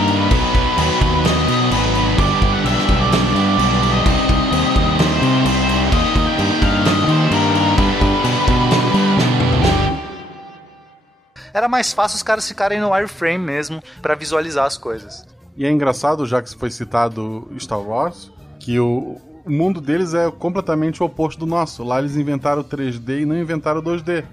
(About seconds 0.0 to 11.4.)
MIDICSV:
0, 0, Header, 1, 6, 480
1, 0, Start_track
1, 0, Key_signature, 1, "major"
1, 0, Tempo, 465839
1, 323, Time_signature, 4, 2, 24, 8
1, 11703, End_track
2, 0, Start_track
2, 0, Title_t, "Lead electric guitar"
2, 0, Program_c, 0, 29
2, 0, Note_on_c, 0, 70, 98
2, 185, Note_off_c, 0, 70, 0
2, 189, Note_on_c, 0, 71, 99
2, 1290, Note_on_c, 0, 75, 100
2, 1312, Note_off_c, 0, 71, 0
2, 1736, Note_off_c, 0, 75, 0
2, 1764, Note_on_c, 0, 71, 94
2, 2101, Note_off_c, 0, 71, 0
2, 2247, Note_on_c, 0, 74, 103
2, 2583, Note_off_c, 0, 74, 0
2, 2607, Note_on_c, 0, 78, 94
2, 2720, Note_off_c, 0, 78, 0
2, 2726, Note_on_c, 0, 76, 104
2, 3063, Note_off_c, 0, 76, 0
2, 3097, Note_on_c, 0, 74, 95
2, 3318, Note_off_c, 0, 74, 0
2, 3331, Note_on_c, 0, 74, 98
2, 3555, Note_off_c, 0, 74, 0
2, 3571, Note_on_c, 0, 74, 94
2, 3786, Note_off_c, 0, 74, 0
2, 3798, Note_on_c, 0, 74, 97
2, 4034, Note_off_c, 0, 74, 0
2, 4038, Note_on_c, 0, 75, 95
2, 5143, Note_on_c, 0, 72, 90
2, 5159, Note_off_c, 0, 75, 0
2, 5606, Note_off_c, 0, 72, 0
2, 5618, Note_on_c, 0, 72, 93
2, 5951, Note_off_c, 0, 72, 0
2, 6110, Note_on_c, 0, 75, 110
2, 6438, Note_off_c, 0, 75, 0
2, 6458, Note_on_c, 0, 79, 101
2, 6819, Note_on_c, 0, 77, 107
2, 6826, Note_off_c, 0, 79, 0
2, 7062, Note_off_c, 0, 77, 0
2, 7066, Note_on_c, 0, 75, 95
2, 7306, Note_on_c, 0, 72, 98
2, 7307, Note_off_c, 0, 75, 0
2, 7546, Note_off_c, 0, 72, 0
2, 7554, Note_on_c, 0, 70, 83
2, 8001, Note_off_c, 0, 70, 0
2, 8005, Note_on_c, 0, 71, 85
2, 9403, Note_off_c, 0, 71, 0
2, 9912, Note_on_c, 0, 67, 94
2, 10141, Note_off_c, 0, 67, 0
2, 11703, End_track
3, 0, Start_track
3, 0, Title_t, "Distorted electric guitar"
3, 0, Program_c, 1, 30
3, 0, Note_on_c, 1, 51, 90
3, 0, Note_on_c, 1, 58, 106
3, 0, Note_on_c, 1, 63, 104
3, 300, Note_off_c, 1, 51, 0
3, 311, Note_off_c, 1, 58, 0
3, 319, Note_off_c, 1, 63, 0
3, 11703, End_track
4, 0, Start_track
4, 0, Title_t, "Overdriven electric guitar"
4, 0, Program_c, 2, 29
4, 0, Note_on_c, 2, 51, 89
4, 68, Note_on_c, 2, 63, 83
4, 88, Note_on_c, 2, 58, 70
4, 98, Note_on_c, 2, 55, 66
4, 301, Note_off_c, 2, 51, 0
4, 301, Note_off_c, 2, 63, 0
4, 305, Note_on_c, 2, 47, 89
4, 311, Note_off_c, 2, 58, 0
4, 315, Note_off_c, 2, 55, 0
4, 319, Note_on_c, 2, 54, 97
4, 326, Note_on_c, 2, 59, 97
4, 335, Note_on_c, 2, 63, 100
4, 536, Note_off_c, 2, 63, 0
4, 548, Note_on_c, 2, 63, 76
4, 559, Note_off_c, 2, 59, 0
4, 563, Note_off_c, 2, 54, 0
4, 563, Note_on_c, 2, 59, 73
4, 576, Note_on_c, 2, 54, 67
4, 783, Note_off_c, 2, 47, 0
4, 794, Note_off_c, 2, 54, 0
4, 795, Note_on_c, 2, 47, 84
4, 806, Note_on_c, 2, 54, 93
4, 808, Note_off_c, 2, 63, 0
4, 809, Note_off_c, 2, 59, 0
4, 813, Note_on_c, 2, 59, 102
4, 820, Note_on_c, 2, 63, 114
4, 1019, Note_off_c, 2, 63, 0
4, 1031, Note_on_c, 2, 63, 75
4, 1042, Note_off_c, 2, 59, 0
4, 1046, Note_on_c, 2, 59, 72
4, 1052, Note_off_c, 2, 54, 0
4, 1064, Note_on_c, 2, 54, 63
4, 1268, Note_off_c, 2, 47, 0
4, 1277, Note_off_c, 2, 54, 0
4, 1281, Note_on_c, 2, 47, 82
4, 1284, Note_off_c, 2, 59, 0
4, 1289, Note_on_c, 2, 54, 82
4, 1296, Note_off_c, 2, 63, 0
4, 1297, Note_on_c, 2, 59, 92
4, 1308, Note_on_c, 2, 63, 96
4, 1507, Note_off_c, 2, 63, 0
4, 1520, Note_on_c, 2, 63, 69
4, 1523, Note_off_c, 2, 59, 0
4, 1534, Note_off_c, 2, 54, 0
4, 1535, Note_on_c, 2, 59, 62
4, 1546, Note_on_c, 2, 54, 56
4, 1738, Note_off_c, 2, 47, 0
4, 1750, Note_on_c, 2, 47, 97
4, 1752, Note_off_c, 2, 54, 0
4, 1758, Note_off_c, 2, 59, 0
4, 1764, Note_on_c, 2, 54, 94
4, 1765, Note_off_c, 2, 63, 0
4, 1770, Note_on_c, 2, 59, 94
4, 1778, Note_on_c, 2, 63, 102
4, 1987, Note_off_c, 2, 63, 0
4, 1999, Note_on_c, 2, 63, 67
4, 2002, Note_off_c, 2, 59, 0
4, 2011, Note_off_c, 2, 54, 0
4, 2015, Note_on_c, 2, 59, 64
4, 2024, Note_on_c, 2, 54, 57
4, 2225, Note_off_c, 2, 47, 0
4, 2230, Note_off_c, 2, 63, 0
4, 2232, Note_on_c, 2, 43, 94
4, 2238, Note_off_c, 2, 59, 0
4, 2242, Note_off_c, 2, 54, 0
4, 2242, Note_on_c, 2, 50, 93
4, 2248, Note_on_c, 2, 55, 82
4, 2254, Note_on_c, 2, 59, 99
4, 2262, Note_on_c, 2, 62, 102
4, 2469, Note_off_c, 2, 62, 0
4, 2481, Note_on_c, 2, 62, 75
4, 2483, Note_off_c, 2, 59, 0
4, 2495, Note_on_c, 2, 59, 65
4, 2505, Note_off_c, 2, 55, 0
4, 2509, Note_on_c, 2, 55, 61
4, 2704, Note_off_c, 2, 43, 0
4, 2712, Note_off_c, 2, 50, 0
4, 2717, Note_on_c, 2, 43, 83
4, 2724, Note_off_c, 2, 59, 0
4, 2724, Note_on_c, 2, 50, 92
4, 2727, Note_off_c, 2, 55, 0
4, 2730, Note_off_c, 2, 62, 0
4, 2731, Note_on_c, 2, 55, 84
4, 2737, Note_on_c, 2, 59, 88
4, 2742, Note_on_c, 2, 62, 93
4, 2946, Note_off_c, 2, 62, 0
4, 2958, Note_on_c, 2, 62, 78
4, 2960, Note_off_c, 2, 59, 0
4, 2972, Note_on_c, 2, 59, 68
4, 2982, Note_off_c, 2, 55, 0
4, 2986, Note_on_c, 2, 55, 64
4, 3180, Note_off_c, 2, 50, 0
4, 3193, Note_on_c, 2, 50, 78
4, 3201, Note_off_c, 2, 55, 0
4, 3202, Note_off_c, 2, 59, 0
4, 3204, Note_off_c, 2, 43, 0
4, 3205, Note_on_c, 2, 55, 80
4, 3212, Note_off_c, 2, 62, 0
4, 3215, Note_on_c, 2, 59, 84
4, 3225, Note_on_c, 2, 62, 98
4, 3420, Note_off_c, 2, 62, 0
4, 3433, Note_on_c, 2, 62, 76
4, 3441, Note_off_c, 2, 59, 0
4, 3453, Note_on_c, 2, 59, 66
4, 3459, Note_off_c, 2, 55, 0
4, 3463, Note_on_c, 2, 55, 65
4, 3672, Note_off_c, 2, 50, 0
4, 3680, Note_on_c, 2, 43, 86
4, 3685, Note_on_c, 2, 50, 100
4, 3687, Note_off_c, 2, 59, 0
4, 3689, Note_off_c, 2, 55, 0
4, 3693, Note_off_c, 2, 62, 0
4, 3693, Note_on_c, 2, 55, 114
4, 3699, Note_on_c, 2, 59, 102
4, 3705, Note_on_c, 2, 62, 109
4, 3905, Note_off_c, 2, 62, 0
4, 3917, Note_on_c, 2, 62, 73
4, 3921, Note_off_c, 2, 59, 0
4, 3934, Note_on_c, 2, 59, 61
4, 3942, Note_off_c, 2, 55, 0
4, 3946, Note_on_c, 2, 55, 62
4, 4151, Note_off_c, 2, 62, 0
4, 4152, Note_off_c, 2, 43, 0
4, 4155, Note_off_c, 2, 50, 0
4, 4159, Note_off_c, 2, 59, 0
4, 4162, Note_on_c, 2, 48, 88
4, 4172, Note_off_c, 2, 55, 0
4, 4176, Note_on_c, 2, 55, 104
4, 4184, Note_on_c, 2, 60, 104
4, 4192, Note_on_c, 2, 63, 106
4, 4407, Note_off_c, 2, 63, 0
4, 4411, Note_on_c, 2, 63, 81
4, 4412, Note_off_c, 2, 60, 0
4, 4425, Note_on_c, 2, 60, 64
4, 4434, Note_off_c, 2, 55, 0
4, 4438, Note_on_c, 2, 55, 71
4, 4629, Note_off_c, 2, 48, 0
4, 4641, Note_on_c, 2, 48, 84
4, 4647, Note_off_c, 2, 60, 0
4, 4650, Note_off_c, 2, 55, 0
4, 4654, Note_on_c, 2, 55, 85
4, 4660, Note_on_c, 2, 60, 99
4, 4667, Note_off_c, 2, 63, 0
4, 4671, Note_on_c, 2, 63, 99
4, 4887, Note_off_c, 2, 63, 0
4, 4892, Note_on_c, 2, 63, 86
4, 4897, Note_off_c, 2, 60, 0
4, 4909, Note_on_c, 2, 60, 78
4, 4918, Note_off_c, 2, 55, 0
4, 4922, Note_on_c, 2, 55, 69
4, 5121, Note_off_c, 2, 48, 0
4, 5134, Note_on_c, 2, 48, 78
4, 5139, Note_off_c, 2, 60, 0
4, 5142, Note_off_c, 2, 55, 0
4, 5146, Note_on_c, 2, 55, 83
4, 5149, Note_off_c, 2, 63, 0
4, 5152, Note_on_c, 2, 60, 93
4, 5161, Note_on_c, 2, 63, 82
4, 5353, Note_off_c, 2, 63, 0
4, 5365, Note_on_c, 2, 63, 74
4, 5370, Note_off_c, 2, 60, 0
4, 5382, Note_on_c, 2, 60, 74
4, 5391, Note_off_c, 2, 55, 0
4, 5395, Note_on_c, 2, 55, 59
4, 5583, Note_off_c, 2, 48, 0
4, 5595, Note_on_c, 2, 48, 95
4, 5604, Note_off_c, 2, 60, 0
4, 5607, Note_off_c, 2, 55, 0
4, 5611, Note_on_c, 2, 55, 116
4, 5614, Note_off_c, 2, 63, 0
4, 5616, Note_on_c, 2, 60, 116
4, 5626, Note_on_c, 2, 63, 102
4, 5836, Note_off_c, 2, 63, 0
4, 5848, Note_on_c, 2, 63, 78
4, 5849, Note_off_c, 2, 60, 0
4, 5862, Note_on_c, 2, 60, 68
4, 5871, Note_off_c, 2, 55, 0
4, 5875, Note_on_c, 2, 55, 61
4, 6070, Note_off_c, 2, 48, 0
4, 6077, Note_off_c, 2, 63, 0
4, 6077, Note_on_c, 2, 51, 105
4, 6083, Note_off_c, 2, 60, 0
4, 6087, Note_off_c, 2, 55, 0
4, 6091, Note_on_c, 2, 55, 88
4, 6099, Note_on_c, 2, 58, 104
4, 6104, Note_on_c, 2, 63, 115
4, 6311, Note_off_c, 2, 63, 0
4, 6324, Note_on_c, 2, 63, 77
4, 6326, Note_off_c, 2, 58, 0
4, 6339, Note_on_c, 2, 58, 70
4, 6345, Note_off_c, 2, 55, 0
4, 6349, Note_on_c, 2, 55, 56
4, 6550, Note_off_c, 2, 51, 0
4, 6562, Note_on_c, 2, 51, 96
4, 6568, Note_off_c, 2, 58, 0
4, 6571, Note_off_c, 2, 55, 0
4, 6575, Note_on_c, 2, 55, 85
4, 6577, Note_off_c, 2, 63, 0
4, 6581, Note_on_c, 2, 58, 94
4, 6589, Note_on_c, 2, 63, 91
4, 6784, Note_off_c, 2, 63, 0
4, 6796, Note_on_c, 2, 63, 83
4, 6804, Note_off_c, 2, 58, 0
4, 6817, Note_on_c, 2, 58, 64
4, 6822, Note_off_c, 2, 55, 0
4, 6827, Note_on_c, 2, 55, 61
4, 7038, Note_off_c, 2, 51, 0
4, 7050, Note_on_c, 2, 51, 82
4, 7059, Note_off_c, 2, 58, 0
4, 7060, Note_off_c, 2, 55, 0
4, 7064, Note_on_c, 2, 55, 88
4, 7069, Note_off_c, 2, 63, 0
4, 7071, Note_on_c, 2, 58, 93
4, 7081, Note_on_c, 2, 63, 91
4, 7272, Note_off_c, 2, 63, 0
4, 7284, Note_on_c, 2, 63, 72
4, 7291, Note_off_c, 2, 58, 0
4, 7303, Note_on_c, 2, 58, 69
4, 7314, Note_off_c, 2, 55, 0
4, 7318, Note_on_c, 2, 55, 65
4, 7511, Note_off_c, 2, 51, 0
4, 7523, Note_on_c, 2, 51, 104
4, 7530, Note_off_c, 2, 55, 0
4, 7530, Note_off_c, 2, 58, 0
4, 7534, Note_on_c, 2, 55, 96
4, 7541, Note_off_c, 2, 63, 0
4, 7542, Note_on_c, 2, 58, 99
4, 7553, Note_on_c, 2, 63, 109
4, 7751, Note_off_c, 2, 63, 0
4, 7763, Note_on_c, 2, 63, 80
4, 7766, Note_off_c, 2, 58, 0
4, 7778, Note_on_c, 2, 58, 69
4, 7790, Note_off_c, 2, 55, 0
4, 7794, Note_on_c, 2, 55, 61
4, 7993, Note_off_c, 2, 51, 0
4, 7993, Note_off_c, 2, 63, 0
4, 7998, Note_on_c, 2, 43, 87
4, 8001, Note_off_c, 2, 58, 0
4, 8003, Note_on_c, 2, 50, 96
4, 8007, Note_off_c, 2, 55, 0
4, 8011, Note_on_c, 2, 55, 111
4, 8020, Note_on_c, 2, 59, 116
4, 8026, Note_on_c, 2, 62, 104
4, 8227, Note_off_c, 2, 62, 0
4, 8239, Note_on_c, 2, 62, 73
4, 8240, Note_off_c, 2, 59, 0
4, 8253, Note_on_c, 2, 59, 70
4, 8257, Note_off_c, 2, 55, 0
4, 8269, Note_on_c, 2, 55, 64
4, 8457, Note_off_c, 2, 43, 0
4, 8466, Note_off_c, 2, 50, 0
4, 8470, Note_on_c, 2, 43, 93
4, 8471, Note_off_c, 2, 55, 0
4, 8477, Note_off_c, 2, 59, 0
4, 8478, Note_on_c, 2, 50, 89
4, 8483, Note_on_c, 2, 55, 90
4, 8485, Note_off_c, 2, 62, 0
4, 8490, Note_on_c, 2, 59, 100
4, 8497, Note_on_c, 2, 62, 100
4, 8702, Note_off_c, 2, 62, 0
4, 8714, Note_on_c, 2, 62, 76
4, 8717, Note_off_c, 2, 59, 0
4, 8729, Note_on_c, 2, 59, 74
4, 8732, Note_off_c, 2, 55, 0
4, 8744, Note_on_c, 2, 55, 60
4, 8938, Note_off_c, 2, 50, 0
4, 8950, Note_on_c, 2, 50, 86
4, 8955, Note_off_c, 2, 55, 0
4, 8959, Note_off_c, 2, 43, 0
4, 8961, Note_off_c, 2, 59, 0
4, 8967, Note_off_c, 2, 62, 0
4, 8968, Note_on_c, 2, 55, 77
4, 8973, Note_on_c, 2, 59, 94
4, 8980, Note_on_c, 2, 62, 91
4, 9190, Note_off_c, 2, 62, 0
4, 9203, Note_on_c, 2, 62, 77
4, 9207, Note_off_c, 2, 59, 0
4, 9214, Note_off_c, 2, 55, 0
4, 9220, Note_on_c, 2, 59, 70
4, 9226, Note_on_c, 2, 55, 62
4, 9428, Note_off_c, 2, 50, 0
4, 9432, Note_on_c, 2, 43, 103
4, 9437, Note_off_c, 2, 55, 0
4, 9439, Note_off_c, 2, 59, 0
4, 9440, Note_on_c, 2, 50, 103
4, 9446, Note_off_c, 2, 62, 0
4, 9449, Note_on_c, 2, 55, 109
4, 9452, Note_on_c, 2, 59, 108
4, 9458, Note_on_c, 2, 62, 105
4, 9656, Note_off_c, 2, 62, 0
4, 9669, Note_on_c, 2, 62, 70
4, 9675, Note_off_c, 2, 59, 0
4, 9685, Note_off_c, 2, 55, 0
4, 9687, Note_on_c, 2, 59, 69
4, 9697, Note_on_c, 2, 55, 62
4, 9903, Note_off_c, 2, 62, 0
4, 9904, Note_off_c, 2, 43, 0
4, 9908, Note_off_c, 2, 50, 0
4, 9912, Note_off_c, 2, 59, 0
4, 9917, Note_off_c, 2, 55, 0
4, 9918, Note_on_c, 2, 43, 94
4, 9927, Note_on_c, 2, 50, 105
4, 9934, Note_on_c, 2, 55, 96
4, 10113, Note_off_c, 2, 43, 0
4, 10118, Note_off_c, 2, 50, 0
4, 10122, Note_off_c, 2, 55, 0
4, 11703, End_track
5, 0, Start_track
5, 0, Title_t, "Fingered electric bass"
5, 0, Program_c, 3, 33
5, 0, Note_on_c, 3, 43, 103
5, 275, Note_off_c, 3, 43, 0
5, 322, Note_on_c, 3, 35, 102
5, 432, Note_off_c, 3, 35, 0
5, 564, Note_on_c, 3, 35, 111
5, 673, Note_off_c, 3, 35, 0
5, 799, Note_on_c, 3, 39, 93
5, 911, Note_off_c, 3, 39, 0
5, 1045, Note_on_c, 3, 39, 91
5, 1485, Note_off_c, 3, 39, 0
5, 1524, Note_on_c, 3, 47, 82
5, 1744, Note_off_c, 3, 47, 0
5, 1761, Note_on_c, 3, 32, 101
5, 2204, Note_off_c, 3, 32, 0
5, 2249, Note_on_c, 3, 31, 106
5, 2358, Note_off_c, 3, 31, 0
5, 2491, Note_on_c, 3, 31, 104
5, 2600, Note_off_c, 3, 31, 0
5, 2723, Note_on_c, 3, 35, 92
5, 2835, Note_off_c, 3, 35, 0
5, 2978, Note_on_c, 3, 35, 89
5, 3414, Note_off_c, 3, 35, 0
5, 3448, Note_on_c, 3, 43, 89
5, 3669, Note_off_c, 3, 43, 0
5, 3688, Note_on_c, 3, 35, 95
5, 4129, Note_off_c, 3, 35, 0
5, 4186, Note_on_c, 3, 36, 98
5, 4289, Note_off_c, 3, 36, 0
5, 4423, Note_on_c, 3, 36, 116
5, 4528, Note_off_c, 3, 36, 0
5, 4653, Note_on_c, 3, 39, 86
5, 4762, Note_off_c, 3, 39, 0
5, 4906, Note_on_c, 3, 39, 104
5, 5339, Note_off_c, 3, 39, 0
5, 5374, Note_on_c, 3, 48, 88
5, 5593, Note_off_c, 3, 48, 0
5, 5617, Note_on_c, 3, 36, 95
5, 6054, Note_off_c, 3, 36, 0
5, 6105, Note_on_c, 3, 39, 106
5, 6209, Note_off_c, 3, 39, 0
5, 6343, Note_on_c, 3, 39, 99
5, 6448, Note_off_c, 3, 39, 0
5, 6582, Note_on_c, 3, 43, 100
5, 6687, Note_off_c, 3, 43, 0
5, 6823, Note_on_c, 3, 43, 90
5, 7257, Note_off_c, 3, 43, 0
5, 7290, Note_on_c, 3, 51, 86
5, 7510, Note_off_c, 3, 51, 0
5, 7530, Note_on_c, 3, 43, 99
5, 7969, Note_off_c, 3, 43, 0
5, 8019, Note_on_c, 3, 43, 100
5, 8125, Note_off_c, 3, 43, 0
5, 8260, Note_on_c, 3, 43, 110
5, 8365, Note_off_c, 3, 43, 0
5, 8490, Note_on_c, 3, 47, 86
5, 8600, Note_off_c, 3, 47, 0
5, 8736, Note_on_c, 3, 47, 97
5, 9171, Note_off_c, 3, 47, 0
5, 9210, Note_on_c, 3, 55, 81
5, 9427, Note_off_c, 3, 55, 0
5, 9447, Note_on_c, 3, 47, 95
5, 9885, Note_off_c, 3, 47, 0
5, 9928, Note_on_c, 3, 31, 102
5, 10150, Note_off_c, 3, 31, 0
5, 11703, End_track
6, 0, Start_track
6, 0, Title_t, "Drums"
6, 79, Note_on_c, 9, 49, 62
6, 182, Note_off_c, 9, 49, 0
6, 318, Note_on_c, 9, 49, 93
6, 321, Note_on_c, 9, 36, 120
6, 421, Note_off_c, 9, 49, 0
6, 424, Note_off_c, 9, 36, 0
6, 563, Note_on_c, 9, 36, 86
6, 566, Note_on_c, 9, 49, 61
6, 666, Note_off_c, 9, 36, 0
6, 669, Note_off_c, 9, 49, 0
6, 801, Note_on_c, 9, 49, 89
6, 904, Note_off_c, 9, 49, 0
6, 1045, Note_on_c, 9, 36, 83
6, 1045, Note_on_c, 9, 49, 68
6, 1148, Note_off_c, 9, 36, 0
6, 1148, Note_off_c, 9, 49, 0
6, 1285, Note_on_c, 9, 49, 90
6, 1296, Note_on_c, 9, 38, 109
6, 1388, Note_off_c, 9, 49, 0
6, 1399, Note_off_c, 9, 38, 0
6, 1527, Note_on_c, 9, 49, 74
6, 1631, Note_off_c, 9, 49, 0
6, 1766, Note_on_c, 9, 49, 88
6, 1869, Note_off_c, 9, 49, 0
6, 2010, Note_on_c, 9, 49, 62
6, 2113, Note_off_c, 9, 49, 0
6, 2251, Note_on_c, 9, 36, 105
6, 2252, Note_on_c, 9, 49, 85
6, 2354, Note_off_c, 9, 36, 0
6, 2355, Note_off_c, 9, 49, 0
6, 2493, Note_on_c, 9, 36, 89
6, 2494, Note_on_c, 9, 49, 64
6, 2596, Note_off_c, 9, 36, 0
6, 2597, Note_off_c, 9, 49, 0
6, 2737, Note_on_c, 9, 49, 88
6, 2840, Note_off_c, 9, 49, 0
6, 2869, Note_on_c, 9, 38, 34
6, 2972, Note_off_c, 9, 38, 0
6, 2976, Note_on_c, 9, 36, 84
6, 2976, Note_on_c, 9, 49, 62
6, 3079, Note_off_c, 9, 36, 0
6, 3079, Note_off_c, 9, 49, 0
6, 3218, Note_on_c, 9, 49, 82
6, 3230, Note_on_c, 9, 38, 114
6, 3321, Note_off_c, 9, 49, 0
6, 3333, Note_off_c, 9, 38, 0
6, 3462, Note_on_c, 9, 49, 65
6, 3565, Note_off_c, 9, 49, 0
6, 3702, Note_on_c, 9, 49, 85
6, 3805, Note_off_c, 9, 49, 0
6, 3947, Note_on_c, 9, 49, 68
6, 4050, Note_off_c, 9, 49, 0
6, 4183, Note_on_c, 9, 36, 114
6, 4184, Note_on_c, 9, 49, 87
6, 4286, Note_off_c, 9, 36, 0
6, 4287, Note_off_c, 9, 49, 0
6, 4423, Note_on_c, 9, 36, 83
6, 4425, Note_on_c, 9, 49, 60
6, 4526, Note_off_c, 9, 36, 0
6, 4528, Note_off_c, 9, 49, 0
6, 4663, Note_on_c, 9, 49, 96
6, 4766, Note_off_c, 9, 49, 0
6, 4903, Note_on_c, 9, 36, 94
6, 4903, Note_on_c, 9, 49, 64
6, 5006, Note_off_c, 9, 49, 0
6, 5007, Note_off_c, 9, 36, 0
6, 5142, Note_on_c, 9, 49, 92
6, 5153, Note_on_c, 9, 38, 101
6, 5245, Note_off_c, 9, 49, 0
6, 5256, Note_off_c, 9, 38, 0
6, 5385, Note_on_c, 9, 49, 74
6, 5489, Note_off_c, 9, 49, 0
6, 5621, Note_on_c, 9, 49, 103
6, 5724, Note_off_c, 9, 49, 0
6, 5863, Note_on_c, 9, 49, 76
6, 5967, Note_off_c, 9, 49, 0
6, 6103, Note_on_c, 9, 36, 107
6, 6105, Note_on_c, 9, 49, 97
6, 6206, Note_off_c, 9, 36, 0
6, 6208, Note_off_c, 9, 49, 0
6, 6342, Note_on_c, 9, 36, 84
6, 6345, Note_on_c, 9, 49, 66
6, 6445, Note_off_c, 9, 36, 0
6, 6448, Note_off_c, 9, 49, 0
6, 6581, Note_on_c, 9, 49, 81
6, 6685, Note_off_c, 9, 49, 0
6, 6822, Note_on_c, 9, 36, 85
6, 6825, Note_on_c, 9, 49, 68
6, 6925, Note_off_c, 9, 36, 0
6, 6928, Note_off_c, 9, 49, 0
6, 7061, Note_on_c, 9, 49, 82
6, 7072, Note_on_c, 9, 38, 108
6, 7164, Note_off_c, 9, 49, 0
6, 7175, Note_off_c, 9, 38, 0
6, 7301, Note_on_c, 9, 49, 60
6, 7404, Note_off_c, 9, 49, 0
6, 7538, Note_on_c, 9, 49, 85
6, 7641, Note_off_c, 9, 49, 0
6, 7782, Note_on_c, 9, 49, 66
6, 7885, Note_off_c, 9, 49, 0
6, 8016, Note_on_c, 9, 49, 79
6, 8017, Note_on_c, 9, 36, 105
6, 8119, Note_off_c, 9, 49, 0
6, 8120, Note_off_c, 9, 36, 0
6, 8257, Note_on_c, 9, 36, 85
6, 8259, Note_on_c, 9, 49, 54
6, 8360, Note_off_c, 9, 36, 0
6, 8362, Note_off_c, 9, 49, 0
6, 8495, Note_on_c, 9, 49, 86
6, 8598, Note_off_c, 9, 49, 0
6, 8736, Note_on_c, 9, 36, 94
6, 8736, Note_on_c, 9, 49, 61
6, 8839, Note_off_c, 9, 36, 0
6, 8839, Note_off_c, 9, 49, 0
6, 8973, Note_on_c, 9, 49, 78
6, 8985, Note_on_c, 9, 38, 120
6, 9076, Note_off_c, 9, 49, 0
6, 9088, Note_off_c, 9, 38, 0
6, 9215, Note_on_c, 9, 49, 72
6, 9318, Note_off_c, 9, 49, 0
6, 9465, Note_on_c, 9, 38, 69
6, 9568, Note_off_c, 9, 38, 0
6, 9688, Note_on_c, 9, 45, 102
6, 9791, Note_off_c, 9, 45, 0
6, 9813, Note_on_c, 9, 43, 92
6, 9916, Note_off_c, 9, 43, 0
6, 9930, Note_on_c, 9, 43, 102
6, 9941, Note_on_c, 9, 38, 108
6, 10033, Note_off_c, 9, 43, 0
6, 10044, Note_off_c, 9, 38, 0
6, 11703, End_track
0, 0, End_of_file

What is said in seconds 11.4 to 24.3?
era mais fácil os caras ficarem no wireframe mesmo para visualizar as coisas. E é engraçado, já que foi citado Star Wars, que o, o mundo deles é completamente o oposto do nosso. Lá eles inventaram o 3D e não inventaram o 2D.